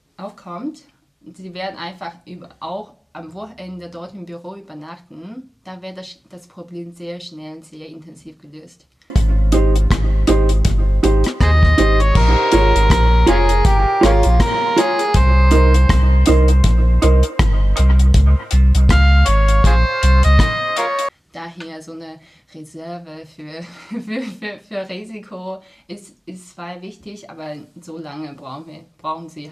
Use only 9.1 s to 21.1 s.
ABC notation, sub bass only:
X:1
M:4/4
L:1/16
Q:"Swing 16ths" 1/4=80
K:Bbdor
V:1 name="Sub bass" clef=bass
A,,,4 A,,,2 A,,,2 G,,,2 A,,, z E,,2 A,,,2 | B,,, z A,,, A,,, B,,,2 F,,,2 G,,, z A,,, B,,, z4 | C,,4 C,,2 C,,2 B,,,2 C,, z G,,,2 C,,2 | D,, z C,, C,, D,,2 A,,,2 B,,, z C,, D,, z4 |]